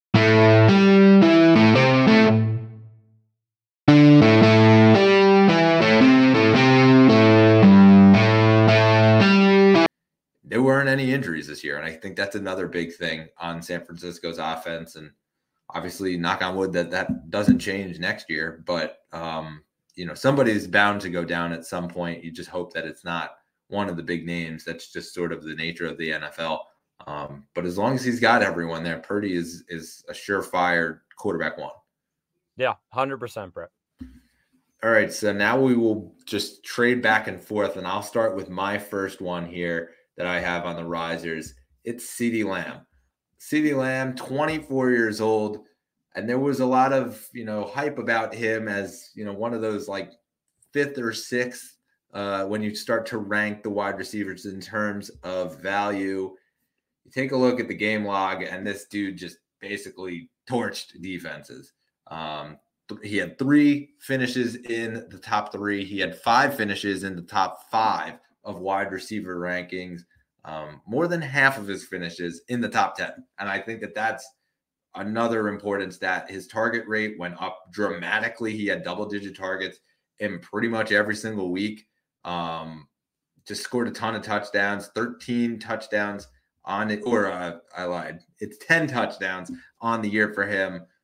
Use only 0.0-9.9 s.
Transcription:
overdriven electric guitar
0.14 A2 A3
0.69 G3 G4
1.22 E3 E4
1.56 A2 A3
1.75 C3 C4
2.07 A2 A3
2.28 A2
3.88 D3 D4
4.22 A2 A3
4.42 A2 A3
4.95 G3 G4
5.48 E3 E4
5.81 A2 A3
6.01 C3 C4
6.35 A2 A3
6.54 C3 C4
7.08 A2 A3
7.63 G2 G3
8.14 A2 A3
8.68 A2 A3
9.20 G3 G4
9.74 E3 E4

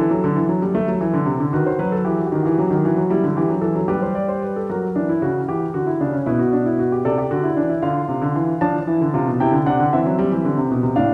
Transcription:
grand piano
Already playing: E4
0.00 E3 A4
0.11 F#3
0.24 D3
0.36 E3
0.49 F#3
0.62 G3
0.75 A3
0.88 F#3
1.01 E3
1.13 D3
1.26 C3
1.40 D3
1.53 D#3 F#4 B4
1.66 C5
1.79 F#3 B4
1.92 A4
2.05 E3 G4
2.18 F#4
2.26 G4
2.32 D#3 F#4
2.43 E3 G4
2.52 F#4
2.59 F#3 G4
2.67 F#4
2.71 D#3
2.75 G4
2.83 E3 F#4
2.97 F#3
3.10 G3 E4
3.23 D3
3.37 E3 G4
3.49 F#3
3.61 E3 A4
3.75 F#3
3.88 G3 G4 B4
4.02 C5
4.15 D5
4.28 C5
4.42 B4
4.56 A4
4.69 F#3 F#4 A#4
4.95 E3 D4
5.09 E4
5.22 C#3 F#4
5.48 E3 G4
5.74 D3 F#4
5.87 E4
6.00 C#3 D4
6.13 C#4
6.26 B2 E4 B4
6.39 F#4
6.53 D4
6.66 E4
6.79 F#4
6.92 G4
7.05 C3 A4 D5
7.18 G4
7.31 D3 F#4
7.44 E4
7.57 E3 D4
7.69 E4
7.82 D3 F4 F5
8.09 C3
8.21 D3
8.35 E3
8.61 F3 D4 A5
8.87 E3 E4
9.01 D3
9.14 C3 F4
9.27 B2
9.40 C3 E4 G5
9.52 D3
9.66 C3 D4 F#5
9.80 D3
9.93 E3 C4 E5
10.06 F#3
10.19 G3
10.32 E3
10.45 D3
10.58 C3
10.71 B2
10.83 C3
10.96 A2 D4 F5

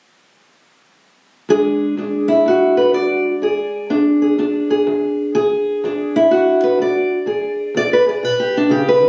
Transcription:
steel-string acoustic guitar
1.49 E2 G#3 D4 G#4
1.97 E2 D4
2.28 E4
2.46 E2 F#4
2.77 B4
2.93 E2 D5
3.42 E2 G#4
3.90 E2 D4
4.22 G#4
4.38 E2 D4
4.70 G#4
4.87 E2
5.35 E2 G#4
5.84 E2 D4
6.16 E4
6.31 E2 F#4
6.64 B4
6.79 E2 D5
7.26 E2 G#4
7.75 E2 D5
7.93 B4
8.06 G#4 D5
8.23 B2 B4
8.40 G4
8.57 D4
8.69 C#3 G4
8.88 B4
9.01 D#3

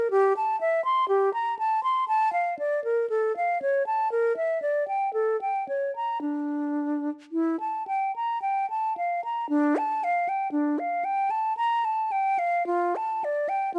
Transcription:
flute
0.11 G4
0.37 A5
0.61 E5
0.85 C6
1.08 G4
1.34 A#5
1.59 A5
1.83 C6
2.08 A5
2.33 F5
2.59 D5
2.84 A#4
3.10 A4
3.37 F5
3.62 C#5
3.87 A5
4.12 A#4
4.37 E5
4.62 D5
4.88 G5
5.14 A4
5.41 G5
5.69 C#5
5.96 A#5
6.21 D4
7.32 E4
7.60 A5
7.88 G5
8.16 A#5
8.42 G5
8.70 A5
8.97 F5
9.24 A#5
9.49 D4
9.77 A5
10.04 F5
10.29 G5
10.52 D4
10.79 F5
11.05 G5
11.31 A5
11.57 A#5
11.85 A5
12.12 G5
12.39 F5
12.67 F4
12.96 A5
13.24 D5
13.49 G5
13.74 F4

